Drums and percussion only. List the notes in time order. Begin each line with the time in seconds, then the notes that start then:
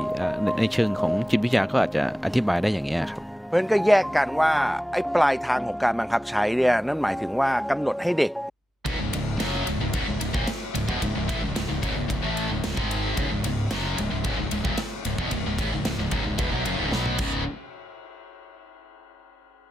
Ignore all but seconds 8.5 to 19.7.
8.86 kick, ride
9.13 ride
9.40 snare, ride
9.67 ride
9.93 kick, ride
10.21 ride
10.34 kick
10.47 snare, ride
10.75 ride
10.89 kick
11.02 kick, ride
11.29 kick, ride
11.56 snare, ride
11.83 kick, ride
12.10 kick, ride
12.37 ride
12.64 snare, ride
12.77 kick
12.91 ride
13.17 kick, ride
13.44 ride
13.71 snare, ride
13.98 ride
14.24 kick, ride
14.51 ride
14.65 kick
14.78 snare, ride
15.05 ride
15.18 kick
15.31 kick, ride
15.58 kick, ride
15.85 snare, ride
16.11 kick, ride
16.38 kick, ride
16.66 ride
16.92 snare
17.06 high tom
17.18 kick, crash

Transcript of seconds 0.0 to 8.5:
เอ่อในในเชิงของจิตวิทยาก็อาจจะอธิบายได้อย่างนี้ยครับ เพราะฉะนั้นก็แยกกันว่าไอ้ปลายทางของการบังคับใช้เนี่ยนั่นหมายถึงว่ากำหนดให้เด็ก